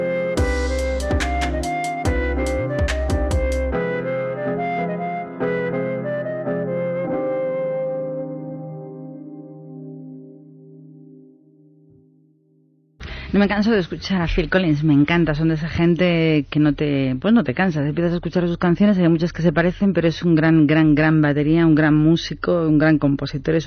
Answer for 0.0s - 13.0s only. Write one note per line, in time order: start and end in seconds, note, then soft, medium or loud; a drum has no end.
0.00 0.39 C3 loud
0.00 0.34 F3 medium
0.00 0.40 F3 medium
0.00 0.34 G#3 medium
0.00 0.39 G#3 medium
0.00 0.34 C4 medium
0.00 0.37 C4 medium
0.00 0.34 G#4 medium
0.00 0.39 G#4 loud
0.00 0.39 B4 medium
0.00 0.34 C5 medium
0.36 1.08 C2 loud
0.36 0.88 D#3 medium
0.36 3.70 D#3 medium
0.36 0.89 C4 medium
0.36 7.05 C4 medium
0.36 3.70 D4 medium
0.36 0.89 D4 medium
0.36 3.70 G4 medium
0.36 0.89 G4 loud
0.36 0.66 B4 loud
0.36 kick loud
0.36 closed hi-hat medium
0.36 crash medium
0.69 0.99 C5 medium
0.79 closed hi-hat medium
1.00 1.18 D5 medium
1.00 closed hi-hat medium
1.09 1.61 C2 loud
1.09 1.32 D#3 medium
1.09 1.32 C4 medium
1.09 1.33 D4 medium
1.09 1.33 G4 medium
1.09 kick medium
1.21 1.51 F5 medium
1.21 clap loud
1.21 closed hi-hat medium
1.41 1.86 D#3 medium
1.41 1.86 C4 medium
1.41 1.87 D4 medium
1.41 1.87 F4 medium
1.41 clap medium
1.41 closed hi-hat medium
1.52 1.61 D#5 medium
1.63 2.03 F5 medium
1.63 closed hi-hat medium
1.84 closed hi-hat medium
2.04 2.59 C2 loud
2.04 2.27 D#3 medium
2.04 2.27 C4 medium
2.04 2.28 D4 medium
2.04 2.28 F4 loud
2.04 2.35 B4 loud
2.04 kick loud
2.04 closed hi-hat medium
2.36 2.88 D#3 medium
2.36 2.88 C4 medium
2.36 2.88 D4 medium
2.36 2.89 G4 medium
2.36 2.66 C5 medium
2.46 closed hi-hat medium
2.58 2.78 C3 loud
2.69 2.86 D5 medium
2.79 3.09 C2 loud
2.79 kick medium
2.89 3.07 D#5 medium
2.89 clap loud
2.89 closed hi-hat medium
3.08 3.30 C2 loud
3.08 3.53 D#3 medium
3.08 3.53 C4 medium
3.08 3.54 D4 medium
3.08 3.54 G4 medium
3.08 3.28 D5 medium
3.08 kick medium
3.08 closed hi-hat medium
3.31 3.71 C2 loud
3.31 3.70 C5 medium
3.31 kick loud
3.31 closed hi-hat medium
3.52 closed hi-hat medium
3.72 4.24 C3 loud
3.72 7.05 C3 medium
3.72 4.24 F3 medium
3.72 7.05 F3 medium
3.72 7.05 G#3 medium
3.72 4.25 G#3 medium
3.72 4.25 C4 medium
3.72 7.05 G#4 medium
3.72 4.25 G#4 loud
3.72 4.02 B4 loud
4.04 4.34 C5 medium
4.36 4.54 D5 medium
4.45 4.68 C3 medium
4.45 4.68 F3 medium
4.45 4.68 G#3 medium
4.45 4.69 C4 medium
4.45 4.69 G#4 medium
4.57 4.87 F5 loud
4.76 5.21 C3 medium
4.76 5.21 F3 medium
4.76 5.22 G#3 medium
4.76 5.22 C4 medium
4.76 5.22 B4 medium
4.88 4.97 D#5 medium
4.98 5.22 F5 medium
5.40 5.63 C3 loud
5.40 5.63 F3 medium
5.40 5.63 G#3 medium
5.40 5.63 C4 medium
5.40 5.64 G#4 loud
5.40 5.70 B4 loud
5.71 6.23 C3 medium
5.71 6.23 F3 medium
5.71 6.24 G#3 medium
5.71 6.24 C4 medium
5.71 6.24 G#4 medium
5.71 6.02 C5 medium
6.04 6.22 D5 medium
6.24 6.42 D#5 medium
6.45 6.89 C3 medium
6.45 6.90 F3 medium
6.45 6.90 G#3 medium
6.45 6.90 C4 medium
6.45 6.91 G#4 medium
6.45 6.63 D5 medium
6.66 7.06 C5 medium
7.04 11.84 D#3 medium
7.04 11.87 C4 medium
7.09 11.20 D#3 medium
7.09 11.20 C4 medium
7.09 11.20 D4 medium
7.09 11.90 D4 medium
7.09 11.20 G4 medium
7.09 8.30 C5 medium
7.13 11.93 G4 medium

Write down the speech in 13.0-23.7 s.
No me canso de escuchar a Phil Collins, me encanta, son de esa gente que no te, pues no te cansas, empiezas a escuchar sus canciones, hay muchas que se parecen, pero es un gran, gran, gran batería, un gran músico, un gran compositor, es